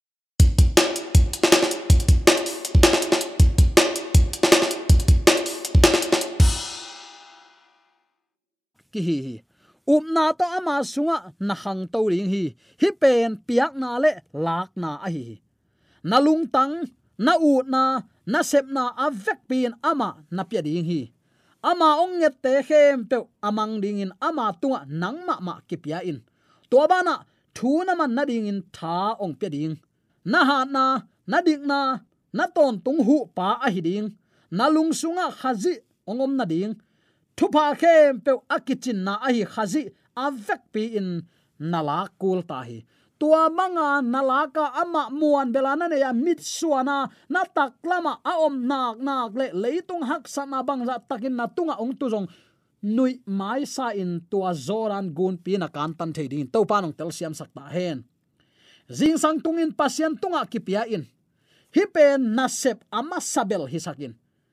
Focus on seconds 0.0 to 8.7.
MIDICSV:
0, 0, Header, 1, 2, 480
1, 0, Start_track
1, 0, Tempo, 375000
1, 508, Time_signature, 4, 2, 24, 8
1, 11192, End_track
2, 0, Start_track
2, 0, Title_t, "Drums"
2, 509, Note_on_c, 9, 36, 115
2, 509, Note_on_c, 9, 42, 91
2, 637, Note_off_c, 9, 36, 0
2, 637, Note_off_c, 9, 42, 0
2, 749, Note_on_c, 9, 36, 98
2, 749, Note_on_c, 9, 42, 71
2, 877, Note_off_c, 9, 36, 0
2, 877, Note_off_c, 9, 42, 0
2, 988, Note_on_c, 9, 38, 117
2, 988, Note_on_c, 9, 42, 91
2, 1116, Note_off_c, 9, 38, 0
2, 1116, Note_off_c, 9, 42, 0
2, 1227, Note_on_c, 9, 42, 68
2, 1355, Note_off_c, 9, 42, 0
2, 1467, Note_on_c, 9, 42, 87
2, 1468, Note_on_c, 9, 36, 115
2, 1595, Note_off_c, 9, 42, 0
2, 1596, Note_off_c, 9, 36, 0
2, 1708, Note_on_c, 9, 42, 70
2, 1836, Note_off_c, 9, 42, 0
2, 1837, Note_on_c, 9, 38, 56
2, 1949, Note_off_c, 9, 38, 0
2, 1949, Note_on_c, 9, 38, 119
2, 1949, Note_on_c, 9, 42, 89
2, 2077, Note_off_c, 9, 38, 0
2, 2077, Note_off_c, 9, 42, 0
2, 2080, Note_on_c, 9, 38, 44
2, 2192, Note_on_c, 9, 42, 70
2, 2208, Note_off_c, 9, 38, 0
2, 2320, Note_off_c, 9, 42, 0
2, 2430, Note_on_c, 9, 36, 114
2, 2431, Note_on_c, 9, 42, 89
2, 2558, Note_off_c, 9, 36, 0
2, 2559, Note_off_c, 9, 42, 0
2, 2559, Note_on_c, 9, 42, 45
2, 2669, Note_off_c, 9, 42, 0
2, 2669, Note_on_c, 9, 36, 97
2, 2669, Note_on_c, 9, 42, 70
2, 2797, Note_off_c, 9, 36, 0
2, 2797, Note_off_c, 9, 42, 0
2, 2910, Note_on_c, 9, 38, 120
2, 2910, Note_on_c, 9, 42, 89
2, 3038, Note_off_c, 9, 38, 0
2, 3038, Note_off_c, 9, 42, 0
2, 3038, Note_on_c, 9, 42, 46
2, 3150, Note_on_c, 9, 46, 83
2, 3166, Note_off_c, 9, 42, 0
2, 3278, Note_off_c, 9, 46, 0
2, 3389, Note_on_c, 9, 42, 90
2, 3516, Note_on_c, 9, 36, 101
2, 3517, Note_off_c, 9, 42, 0
2, 3626, Note_on_c, 9, 38, 121
2, 3626, Note_on_c, 9, 42, 69
2, 3644, Note_off_c, 9, 36, 0
2, 3754, Note_off_c, 9, 38, 0
2, 3754, Note_off_c, 9, 42, 0
2, 3754, Note_on_c, 9, 38, 56
2, 3868, Note_on_c, 9, 42, 89
2, 3882, Note_off_c, 9, 38, 0
2, 3995, Note_on_c, 9, 38, 51
2, 3996, Note_off_c, 9, 42, 0
2, 4108, Note_on_c, 9, 42, 69
2, 4123, Note_off_c, 9, 38, 0
2, 4236, Note_off_c, 9, 42, 0
2, 4347, Note_on_c, 9, 42, 88
2, 4348, Note_on_c, 9, 36, 112
2, 4475, Note_off_c, 9, 42, 0
2, 4476, Note_off_c, 9, 36, 0
2, 4588, Note_on_c, 9, 36, 97
2, 4588, Note_on_c, 9, 42, 68
2, 4716, Note_off_c, 9, 36, 0
2, 4716, Note_off_c, 9, 42, 0
2, 4826, Note_on_c, 9, 38, 120
2, 4826, Note_on_c, 9, 42, 91
2, 4954, Note_off_c, 9, 38, 0
2, 4954, Note_off_c, 9, 42, 0
2, 5065, Note_on_c, 9, 42, 72
2, 5193, Note_off_c, 9, 42, 0
2, 5306, Note_on_c, 9, 42, 90
2, 5307, Note_on_c, 9, 36, 109
2, 5434, Note_off_c, 9, 42, 0
2, 5435, Note_off_c, 9, 36, 0
2, 5547, Note_on_c, 9, 42, 70
2, 5674, Note_on_c, 9, 38, 56
2, 5675, Note_off_c, 9, 42, 0
2, 5786, Note_off_c, 9, 38, 0
2, 5786, Note_on_c, 9, 38, 122
2, 5786, Note_on_c, 9, 42, 89
2, 5914, Note_off_c, 9, 38, 0
2, 5914, Note_off_c, 9, 42, 0
2, 5914, Note_on_c, 9, 38, 43
2, 6027, Note_on_c, 9, 42, 69
2, 6042, Note_off_c, 9, 38, 0
2, 6155, Note_off_c, 9, 42, 0
2, 6265, Note_on_c, 9, 42, 90
2, 6267, Note_on_c, 9, 36, 112
2, 6393, Note_off_c, 9, 42, 0
2, 6395, Note_off_c, 9, 36, 0
2, 6396, Note_on_c, 9, 42, 44
2, 6506, Note_off_c, 9, 42, 0
2, 6506, Note_on_c, 9, 42, 68
2, 6507, Note_on_c, 9, 36, 97
2, 6634, Note_off_c, 9, 42, 0
2, 6635, Note_off_c, 9, 36, 0
2, 6748, Note_on_c, 9, 38, 119
2, 6748, Note_on_c, 9, 42, 89
2, 6876, Note_off_c, 9, 38, 0
2, 6876, Note_off_c, 9, 42, 0
2, 6877, Note_on_c, 9, 42, 44
2, 6988, Note_on_c, 9, 46, 86
2, 7005, Note_off_c, 9, 42, 0
2, 7116, Note_off_c, 9, 46, 0
2, 7228, Note_on_c, 9, 42, 93
2, 7356, Note_off_c, 9, 42, 0
2, 7356, Note_on_c, 9, 36, 100
2, 7470, Note_on_c, 9, 38, 118
2, 7470, Note_on_c, 9, 42, 70
2, 7484, Note_off_c, 9, 36, 0
2, 7598, Note_off_c, 9, 38, 0
2, 7598, Note_off_c, 9, 42, 0
2, 7599, Note_on_c, 9, 38, 57
2, 7710, Note_on_c, 9, 42, 90
2, 7727, Note_off_c, 9, 38, 0
2, 7838, Note_off_c, 9, 42, 0
2, 7840, Note_on_c, 9, 38, 53
2, 7952, Note_on_c, 9, 42, 68
2, 7968, Note_off_c, 9, 38, 0
2, 8080, Note_off_c, 9, 42, 0
2, 8190, Note_on_c, 9, 36, 112
2, 8191, Note_on_c, 9, 49, 89
2, 8318, Note_off_c, 9, 36, 0
2, 8319, Note_off_c, 9, 49, 0
2, 11192, End_track
0, 0, End_of_file